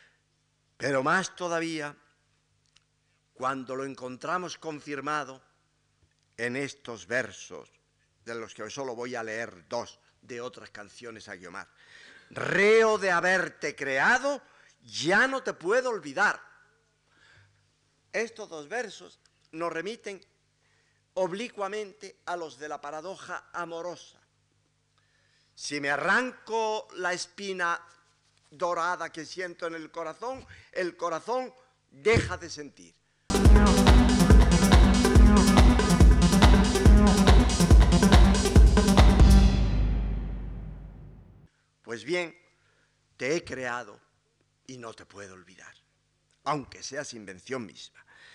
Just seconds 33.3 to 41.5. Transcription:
33.30 39.20 G3 medium
33.30 39.20 B3 medium
33.34 33.37 G4 medium
33.34 cross-stick soft
33.34 closed hi-hat medium
33.34 cabasa medium
33.45 33.68 G#3 medium
33.45 kick loud
33.45 closed hi-hat medium
33.45 cabasa medium
33.55 cross-stick medium
33.55 cabasa soft
33.66 33.71 F3 medium
33.66 open hi-hat loud
33.77 33.82 G3 medium
33.77 closed hi-hat medium
33.77 cabasa medium
33.88 33.90 G4 loud
33.88 kick loud
33.88 cross-stick soft
33.88 clap loud
33.88 closed hi-hat medium
33.88 cabasa medium
33.98 34.03 B3 medium
33.98 cabasa soft
34.09 cross-stick soft
34.09 open hi-hat loud
34.20 34.24 F3 medium
34.20 closed hi-hat medium
34.20 cabasa medium
34.30 34.33 G3 medium
34.30 kick loud
34.30 cross-stick medium
34.30 closed hi-hat medium
34.30 cabasa medium
34.41 clap soft
34.41 cabasa soft
34.51 34.56 F3 medium
34.51 open hi-hat loud
34.62 34.67 G3 medium
34.62 cross-stick soft
34.62 closed hi-hat medium
34.62 cabasa medium
34.73 kick loud
34.73 clap loud
34.73 closed hi-hat medium
34.73 cabasa medium
34.83 34.90 G3 medium
34.83 cross-stick soft
34.83 cabasa soft
34.94 open hi-hat loud
35.04 35.07 G4 medium
35.04 cross-stick medium
35.04 closed hi-hat medium
35.04 cabasa medium
35.15 35.38 G#3 medium
35.15 kick loud
35.15 closed hi-hat medium
35.15 cabasa medium
35.26 cabasa soft
35.37 35.41 F3 medium
35.37 cross-stick soft
35.37 open hi-hat loud
35.47 35.52 G3 medium
35.47 closed hi-hat medium
35.47 cabasa medium
35.58 35.61 G4 loud
35.58 kick loud
35.58 cross-stick soft
35.58 clap loud
35.58 closed hi-hat medium
35.58 cabasa medium
35.68 35.73 B3 medium
35.68 cabasa soft
35.79 cross-stick medium
35.79 open hi-hat loud
35.90 35.94 F3 medium
35.90 closed hi-hat medium
35.90 cabasa medium
36.00 36.03 G3 medium
36.00 kick loud
36.00 closed hi-hat medium
36.00 cabasa medium
36.11 cross-stick soft
36.11 cabasa soft
36.22 36.26 F3 medium
36.22 open hi-hat loud
36.32 36.37 G3 medium
36.32 cross-stick soft
36.32 closed hi-hat medium
36.32 cabasa medium
36.43 kick loud
36.43 clap loud
36.43 closed hi-hat medium
36.43 cabasa medium
36.54 36.61 G3 medium
36.54 cross-stick medium
36.54 cabasa soft
36.64 open hi-hat loud
36.75 36.78 G4 medium
36.75 closed hi-hat medium
36.75 cabasa medium
36.85 37.08 G#3 medium
36.85 kick loud
36.85 cross-stick soft
36.85 closed hi-hat medium
36.85 cabasa medium
36.96 cabasa soft
37.07 37.12 F3 medium
37.07 cross-stick soft
37.07 open hi-hat loud
37.17 37.22 G3 medium
37.17 closed hi-hat medium
37.17 cabasa medium
37.28 37.31 G4 loud
37.28 kick loud
37.28 cross-stick medium
37.28 clap loud
37.28 closed hi-hat medium
37.28 cabasa medium
37.39 37.43 B3 medium
37.39 cabasa soft
37.49 open hi-hat loud
37.60 37.65 F3 medium
37.60 cross-stick soft
37.60 closed hi-hat medium
37.60 cabasa medium
37.71 37.73 G3 medium
37.71 kick loud
37.71 closed hi-hat medium
37.71 cabasa medium
37.81 cross-stick soft
37.81 clap soft
37.81 cabasa soft
37.92 37.97 F3 medium
37.92 open hi-hat loud
38.03 38.07 G3 medium
38.03 cross-stick medium
38.03 closed hi-hat medium
38.03 cabasa medium
38.13 kick loud
38.13 clap loud
38.13 closed hi-hat medium
38.13 cabasa medium
38.24 38.31 G3 medium
38.24 cabasa soft
38.34 cross-stick soft
38.34 open hi-hat loud
38.45 38.48 G4 medium
38.45 closed hi-hat medium
38.45 cabasa medium
38.55 38.59 G#3 medium
38.55 kick loud
38.55 cross-stick soft
38.55 closed hi-hat medium
38.55 cabasa medium
38.66 open hi-hat medium
38.66 cabasa soft
38.77 38.80 G#3 loud
38.77 cross-stick medium
38.77 open hi-hat loud
38.88 38.92 G3 medium
38.88 closed hi-hat medium
38.88 cabasa medium
38.98 39.01 B3 medium
38.98 kick loud
38.98 clap loud
38.98 closed hi-hat medium
38.98 cabasa medium
39.09 39.14 G3 medium
39.09 cross-stick soft
39.09 cabasa soft
39.20 39.39 G1 loud
39.20 39.39 G3 medium
39.20 kick loud
39.20 crash medium
39.20 impact medium
39.30 cabasa medium

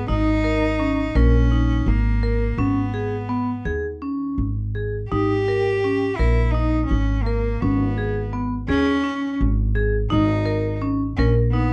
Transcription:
0.08 1.11 G#1 medium
0.08 0.28 D#4 medium
0.08 1.17 D#4 medium
0.44 0.63 A#4 medium
0.79 0.99 C#4 medium
1.15 1.82 A#1 medium
1.15 1.89 C#4 medium
1.15 1.35 A#4 medium
1.52 1.90 D#4 medium
1.86 2.53 G#1 medium
1.86 2.60 A#3 medium
2.23 2.42 A#4 medium
2.57 3.61 G#1 medium
2.57 3.65 B3 medium
2.57 2.77 C#4 medium
2.94 3.13 G#4 medium
3.29 3.49 B3 medium
3.65 4.33 D#2 medium
3.65 3.85 G#4 medium
4.02 4.41 C#4 medium
4.38 5.06 G#1 medium
4.75 4.94 G#4 medium
5.09 6.15 G#1 medium
5.09 5.31 D#4 medium
5.09 6.18 G4 medium
5.48 5.67 A#4 medium
5.84 6.03 C#4 medium
6.16 6.87 A#1 medium
6.16 6.52 E4 medium
6.16 6.39 A#4 medium
6.50 6.85 D#4 medium
6.55 6.94 D#4 medium
6.86 7.24 C#4 medium
6.91 7.58 G#1 medium
7.23 7.62 A#3 medium
7.23 7.46 A#4 medium
7.60 8.65 G#1 medium
7.60 8.33 B3 medium
7.60 7.82 C#4 medium
7.98 8.17 G#4 medium
8.33 8.53 B3 medium
8.68 9.36 D#2 medium
8.68 9.36 C#4 medium
8.68 8.88 G#4 medium
9.04 9.43 C#4 medium
9.41 10.07 G#1 medium
9.75 9.95 G#4 medium
10.10 11.14 G#1 medium
10.10 10.78 D#4 medium
10.10 10.30 D#4 medium
10.46 10.65 A#4 medium
10.81 11.01 C#4 medium
11.17 11.73 A#1 medium
11.17 11.33 C#4 medium
11.17 11.38 A#4 medium
11.52 11.73 B3 medium
11.52 11.73 D#4 medium

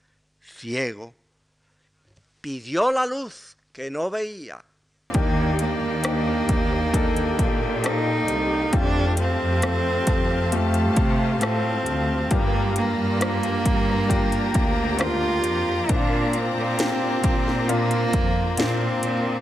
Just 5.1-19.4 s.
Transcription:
5.10 12.27 G4 medium
5.10 8.69 D5 medium
5.10 8.69 F5 medium
5.10 8.69 G5 medium
5.14 5.78 D#2 medium
5.14 6.45 D#3 soft
5.14 6.00 A#3 medium
5.14 5.58 A#3 medium
5.14 6.00 D4 medium
5.14 6.00 D#4 medium
5.14 6.00 G4 medium
5.14 kick medium
5.14 closed hi-hat medium
5.59 7.87 A#3 medium
5.59 closed hi-hat medium
5.82 6.45 D#2 medium
6.04 6.90 A#3 medium
6.04 6.90 D4 medium
6.04 6.90 D#4 medium
6.04 6.90 G4 medium
6.04 cross-stick loud
6.04 closed hi-hat medium
6.49 7.35 D#2 medium
6.49 kick medium
6.49 closed hi-hat medium
6.73 cross-stick soft
6.94 7.79 A#3 medium
6.94 7.79 D4 medium
6.94 7.80 D#4 medium
6.94 7.80 A4 medium
6.94 kick medium
6.94 closed hi-hat medium
7.16 closed hi-hat soft
7.39 8.25 A#2 medium
7.39 kick medium
7.39 closed hi-hat medium
7.83 8.68 A#3 medium
7.83 8.69 D#4 medium
7.83 8.77 D#4 medium
7.83 8.69 A4 medium
7.83 8.69 D5 medium
7.83 cross-stick medium
7.83 closed hi-hat medium
8.28 8.70 C2 medium
8.28 closed hi-hat medium
8.72 9.37 F2 medium
8.72 9.58 A3 medium
8.72 9.58 C4 medium
8.72 9.19 D4 medium
8.72 9.58 F4 medium
8.72 9.58 G4 medium
8.72 12.28 C5 medium
8.72 14.07 F5 medium
8.72 12.28 A5 medium
8.72 kick medium
8.72 closed hi-hat medium
9.17 10.56 C4 medium
9.17 closed hi-hat medium
9.40 10.03 F2 medium
9.62 10.48 A3 medium
9.62 10.48 C4 medium
9.62 10.48 F4 medium
9.62 10.48 A4 medium
9.62 cross-stick loud
9.62 closed hi-hat medium
10.07 10.97 F2 medium
10.07 kick medium
10.07 closed hi-hat medium
10.31 cross-stick soft
10.52 11.37 A3 medium
10.52 11.45 A3 medium
10.52 11.37 C4 medium
10.52 11.37 F4 medium
10.52 11.38 G4 medium
10.52 closed hi-hat medium
10.74 closed hi-hat soft
10.96 11.39 C3 medium
10.96 kick medium
10.96 closed hi-hat medium
11.41 11.83 A2 medium
11.41 12.27 A3 medium
11.41 12.27 C4 medium
11.41 12.34 C4 medium
11.41 12.27 F4 soft
11.41 12.27 A4 medium
11.41 cross-stick loud
11.41 closed hi-hat medium
11.86 12.28 D2 medium
11.86 closed hi-hat medium
12.30 13.62 G2 medium
12.30 12.94 G2 medium
12.30 13.16 A#3 medium
12.30 12.77 A#3 medium
12.30 13.16 D4 medium
12.30 13.16 F4 medium
12.30 15.86 G4 medium
12.30 13.17 G4 medium
12.30 19.42 D5 medium
12.30 19.42 A#5 medium
12.30 kick loud
12.30 closed hi-hat medium
12.76 15.02 A#3 medium
12.76 closed hi-hat medium
12.98 13.62 G2 medium
13.20 14.06 A#3 medium
13.20 14.06 D4 medium
13.20 14.06 F4 medium
13.20 14.06 A#4 medium
13.20 cross-stick loud
13.20 closed hi-hat medium
13.43 closed hi-hat soft
13.66 14.51 G2 medium
13.66 kick medium
13.66 closed hi-hat medium
13.90 cross-stick soft
14.09 14.95 A#3 medium
14.09 14.95 D4 medium
14.09 14.95 F4 medium
14.09 14.95 G4 medium
14.09 15.87 G5 soft
14.09 kick medium
14.09 closed hi-hat medium
14.32 closed hi-hat soft
14.54 15.41 D2 medium
14.54 kick medium
14.54 closed hi-hat medium
14.99 15.85 A#3 medium
14.99 15.85 D4 soft
14.99 15.85 F4 medium
14.99 15.92 F4 medium
14.99 15.85 A#4 medium
14.99 cross-stick loud
14.99 closed hi-hat medium
15.44 15.87 F2 medium
15.44 closed hi-hat medium
15.88 17.20 A#2 medium
15.88 16.53 A#2 loud
15.88 16.74 A#3 medium
15.88 16.74 C4 medium
15.88 16.75 D4 medium
15.88 16.37 D4 medium
15.88 15.96 E4 medium
15.88 19.42 F4 medium
15.88 19.42 C5 medium
15.88 kick loud
15.88 closed hi-hat medium
15.96 16.78 F4 medium
16.33 17.72 C4 medium
16.33 closed hi-hat medium
16.57 17.20 A#2 medium
16.78 17.64 A#3 medium
16.78 17.64 C4 medium
16.78 17.64 D4 medium
16.78 17.64 G4 medium
16.78 snare medium
16.78 closed hi-hat medium
17.24 18.10 A#2 medium
17.24 kick medium
17.24 closed hi-hat medium
17.48 snare soft
17.68 18.54 A#3 medium
17.68 18.62 A#3 loud
17.68 18.54 C4 medium
17.68 18.54 D4 medium
17.68 18.54 F4 medium
17.68 closed hi-hat medium
17.91 closed hi-hat soft
18.13 18.55 F2 medium
18.13 kick medium
18.13 closed hi-hat medium
18.57 19.00 A#2 medium
18.57 19.42 A#3 medium
18.57 19.42 C4 medium
18.57 19.42 D4 medium
18.57 19.42 F4 medium
18.57 snare loud
18.57 closed hi-hat medium
19.03 19.42 A#2 medium
19.03 closed hi-hat medium

